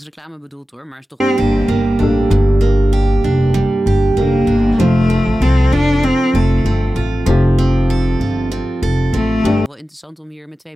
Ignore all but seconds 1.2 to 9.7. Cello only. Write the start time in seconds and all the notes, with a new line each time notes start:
Already playing: C4
1.39 A#3
4.18 A#3
4.80 A3
5.42 C4
5.72 D4
6.04 C4
6.36 A3
9.13 A3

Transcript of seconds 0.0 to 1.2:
reclame bedoeld hoor, maar het is toch